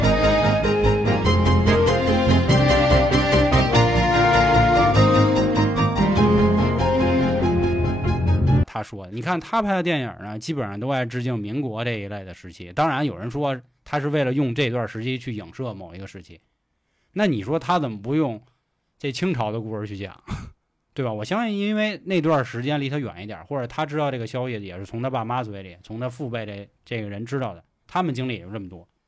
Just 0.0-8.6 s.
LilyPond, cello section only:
\new Staff \with { instrumentName = "Cello section" } { \time 6/8 \key f \dorian \tempo 4. = 97 ees'4. aes4 g8 | aes4 bes8 c'4. | d'4. d'4 ees'8 | f'2. |
c'4. r4 g8 | aes4 bes8 c'4. | f4. r4. | }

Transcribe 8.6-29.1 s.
他说的，你看他拍的电影呢，基本上都爱致敬民国这一类的时期。当然，有人说他是为了用这段时期去影射某一个时期，那你说他怎么不用这清朝的故事去讲，对吧？我相信，因为那段时间离他远一点，或者他知道这个消息也是从他爸妈嘴里，从他父辈这这个人知道的，他们经历也就这么多，